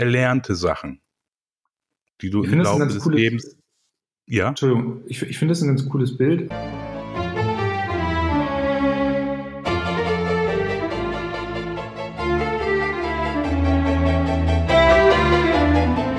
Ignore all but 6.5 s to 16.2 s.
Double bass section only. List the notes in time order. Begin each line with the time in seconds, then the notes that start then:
Already playing: A1
7.15 F2
7.37 A2
7.58 G2
7.89 F2
8.00 E2
8.31 D2
8.42 C#2
9.66 F2
10.08 F2
10.50 G1
10.91 A1
11.33 A1
11.77 A1
12.19 D2
12.61 D2
13.03 D2
13.45 E2
13.86 E2
14.27 E2
14.69 C2
15.11 D2
15.53 E2
15.96 A1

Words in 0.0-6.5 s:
erlernte Sachen, die du ich im Laufe des cooles, Lebens. Ja. Entschuldigung, ich, ich finde das ein ganz cooles Bild